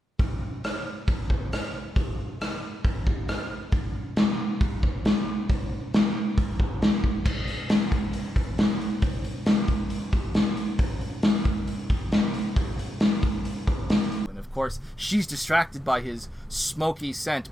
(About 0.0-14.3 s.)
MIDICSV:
0, 0, Header, 1, 2, 480
1, 0, Start_track
1, 0, Tempo, 441826
1, 217, Time_signature, 4, 2, 24, 8
1, 15491, End_track
2, 0, Start_track
2, 0, Title_t, "Drums"
2, 211, Note_on_c, 9, 36, 94
2, 212, Note_on_c, 9, 46, 43
2, 320, Note_off_c, 9, 36, 0
2, 321, Note_off_c, 9, 46, 0
2, 697, Note_on_c, 9, 46, 46
2, 704, Note_on_c, 9, 37, 87
2, 806, Note_off_c, 9, 46, 0
2, 812, Note_off_c, 9, 37, 0
2, 1171, Note_on_c, 9, 36, 81
2, 1175, Note_on_c, 9, 46, 41
2, 1280, Note_off_c, 9, 36, 0
2, 1284, Note_off_c, 9, 46, 0
2, 1412, Note_on_c, 9, 36, 66
2, 1521, Note_off_c, 9, 36, 0
2, 1658, Note_on_c, 9, 46, 46
2, 1665, Note_on_c, 9, 37, 89
2, 1767, Note_off_c, 9, 46, 0
2, 1774, Note_off_c, 9, 37, 0
2, 2131, Note_on_c, 9, 36, 88
2, 2138, Note_on_c, 9, 46, 42
2, 2240, Note_off_c, 9, 36, 0
2, 2246, Note_off_c, 9, 46, 0
2, 2619, Note_on_c, 9, 46, 43
2, 2625, Note_on_c, 9, 37, 92
2, 2727, Note_off_c, 9, 46, 0
2, 2734, Note_off_c, 9, 37, 0
2, 3092, Note_on_c, 9, 36, 84
2, 3100, Note_on_c, 9, 46, 38
2, 3200, Note_off_c, 9, 36, 0
2, 3209, Note_off_c, 9, 46, 0
2, 3332, Note_on_c, 9, 36, 76
2, 3440, Note_off_c, 9, 36, 0
2, 3569, Note_on_c, 9, 46, 41
2, 3575, Note_on_c, 9, 37, 87
2, 3678, Note_off_c, 9, 46, 0
2, 3684, Note_off_c, 9, 37, 0
2, 4041, Note_on_c, 9, 46, 37
2, 4047, Note_on_c, 9, 36, 88
2, 4150, Note_off_c, 9, 46, 0
2, 4155, Note_off_c, 9, 36, 0
2, 4526, Note_on_c, 9, 46, 41
2, 4532, Note_on_c, 9, 38, 91
2, 4634, Note_off_c, 9, 46, 0
2, 4641, Note_off_c, 9, 38, 0
2, 5005, Note_on_c, 9, 46, 39
2, 5007, Note_on_c, 9, 36, 91
2, 5114, Note_off_c, 9, 46, 0
2, 5116, Note_off_c, 9, 36, 0
2, 5248, Note_on_c, 9, 36, 70
2, 5356, Note_off_c, 9, 36, 0
2, 5489, Note_on_c, 9, 46, 41
2, 5495, Note_on_c, 9, 38, 84
2, 5597, Note_off_c, 9, 46, 0
2, 5604, Note_off_c, 9, 38, 0
2, 5969, Note_on_c, 9, 46, 46
2, 5971, Note_on_c, 9, 36, 88
2, 6077, Note_off_c, 9, 46, 0
2, 6079, Note_off_c, 9, 36, 0
2, 6451, Note_on_c, 9, 46, 46
2, 6458, Note_on_c, 9, 38, 104
2, 6560, Note_off_c, 9, 46, 0
2, 6567, Note_off_c, 9, 38, 0
2, 6927, Note_on_c, 9, 46, 45
2, 6928, Note_on_c, 9, 36, 84
2, 7036, Note_off_c, 9, 36, 0
2, 7036, Note_off_c, 9, 46, 0
2, 7166, Note_on_c, 9, 36, 80
2, 7275, Note_off_c, 9, 36, 0
2, 7409, Note_on_c, 9, 46, 40
2, 7416, Note_on_c, 9, 38, 94
2, 7518, Note_off_c, 9, 46, 0
2, 7524, Note_off_c, 9, 38, 0
2, 7646, Note_on_c, 9, 36, 59
2, 7754, Note_off_c, 9, 36, 0
2, 7883, Note_on_c, 9, 36, 91
2, 7883, Note_on_c, 9, 49, 77
2, 7991, Note_off_c, 9, 49, 0
2, 7992, Note_off_c, 9, 36, 0
2, 8124, Note_on_c, 9, 46, 43
2, 8232, Note_off_c, 9, 46, 0
2, 8360, Note_on_c, 9, 46, 59
2, 8366, Note_on_c, 9, 38, 102
2, 8468, Note_off_c, 9, 46, 0
2, 8475, Note_off_c, 9, 38, 0
2, 8602, Note_on_c, 9, 36, 67
2, 8602, Note_on_c, 9, 46, 42
2, 8710, Note_off_c, 9, 46, 0
2, 8711, Note_off_c, 9, 36, 0
2, 8836, Note_on_c, 9, 46, 55
2, 8945, Note_off_c, 9, 46, 0
2, 9082, Note_on_c, 9, 36, 76
2, 9084, Note_on_c, 9, 46, 50
2, 9191, Note_off_c, 9, 36, 0
2, 9193, Note_off_c, 9, 46, 0
2, 9325, Note_on_c, 9, 46, 59
2, 9331, Note_on_c, 9, 38, 92
2, 9433, Note_off_c, 9, 46, 0
2, 9440, Note_off_c, 9, 38, 0
2, 9576, Note_on_c, 9, 46, 44
2, 9684, Note_off_c, 9, 46, 0
2, 9800, Note_on_c, 9, 46, 62
2, 9804, Note_on_c, 9, 36, 91
2, 9908, Note_off_c, 9, 46, 0
2, 9912, Note_off_c, 9, 36, 0
2, 10043, Note_on_c, 9, 46, 46
2, 10152, Note_off_c, 9, 46, 0
2, 10277, Note_on_c, 9, 46, 56
2, 10283, Note_on_c, 9, 38, 97
2, 10385, Note_off_c, 9, 46, 0
2, 10392, Note_off_c, 9, 38, 0
2, 10513, Note_on_c, 9, 46, 38
2, 10520, Note_on_c, 9, 36, 67
2, 10622, Note_off_c, 9, 46, 0
2, 10628, Note_off_c, 9, 36, 0
2, 10756, Note_on_c, 9, 46, 50
2, 10865, Note_off_c, 9, 46, 0
2, 11003, Note_on_c, 9, 36, 72
2, 11008, Note_on_c, 9, 46, 39
2, 11112, Note_off_c, 9, 36, 0
2, 11116, Note_off_c, 9, 46, 0
2, 11239, Note_on_c, 9, 46, 46
2, 11245, Note_on_c, 9, 38, 81
2, 11347, Note_off_c, 9, 46, 0
2, 11354, Note_off_c, 9, 38, 0
2, 11483, Note_on_c, 9, 46, 39
2, 11592, Note_off_c, 9, 46, 0
2, 11720, Note_on_c, 9, 46, 58
2, 11723, Note_on_c, 9, 36, 94
2, 11829, Note_off_c, 9, 46, 0
2, 11832, Note_off_c, 9, 36, 0
2, 11963, Note_on_c, 9, 46, 39
2, 12072, Note_off_c, 9, 46, 0
2, 12197, Note_on_c, 9, 46, 58
2, 12203, Note_on_c, 9, 38, 94
2, 12305, Note_off_c, 9, 46, 0
2, 12312, Note_off_c, 9, 38, 0
2, 12436, Note_on_c, 9, 46, 41
2, 12443, Note_on_c, 9, 36, 73
2, 12544, Note_off_c, 9, 46, 0
2, 12552, Note_off_c, 9, 36, 0
2, 12683, Note_on_c, 9, 46, 51
2, 12792, Note_off_c, 9, 46, 0
2, 12925, Note_on_c, 9, 46, 48
2, 12927, Note_on_c, 9, 36, 72
2, 13033, Note_off_c, 9, 46, 0
2, 13036, Note_off_c, 9, 36, 0
2, 13167, Note_on_c, 9, 46, 52
2, 13173, Note_on_c, 9, 38, 89
2, 13275, Note_off_c, 9, 46, 0
2, 13282, Note_off_c, 9, 38, 0
2, 13406, Note_on_c, 9, 46, 44
2, 13514, Note_off_c, 9, 46, 0
2, 13650, Note_on_c, 9, 36, 90
2, 13650, Note_on_c, 9, 46, 58
2, 13759, Note_off_c, 9, 36, 0
2, 13759, Note_off_c, 9, 46, 0
2, 13896, Note_on_c, 9, 46, 47
2, 14005, Note_off_c, 9, 46, 0
2, 14126, Note_on_c, 9, 46, 61
2, 14133, Note_on_c, 9, 38, 94
2, 14235, Note_off_c, 9, 46, 0
2, 14242, Note_off_c, 9, 38, 0
2, 14368, Note_on_c, 9, 46, 45
2, 14373, Note_on_c, 9, 36, 68
2, 14477, Note_off_c, 9, 46, 0
2, 14482, Note_off_c, 9, 36, 0
2, 14612, Note_on_c, 9, 46, 56
2, 14721, Note_off_c, 9, 46, 0
2, 14856, Note_on_c, 9, 36, 76
2, 14857, Note_on_c, 9, 46, 43
2, 14965, Note_off_c, 9, 36, 0
2, 14965, Note_off_c, 9, 46, 0
2, 15098, Note_on_c, 9, 46, 54
2, 15105, Note_on_c, 9, 38, 90
2, 15207, Note_off_c, 9, 46, 0
2, 15214, Note_off_c, 9, 38, 0
2, 15338, Note_on_c, 9, 46, 42
2, 15446, Note_off_c, 9, 46, 0
2, 15491, End_track
0, 0, End_of_file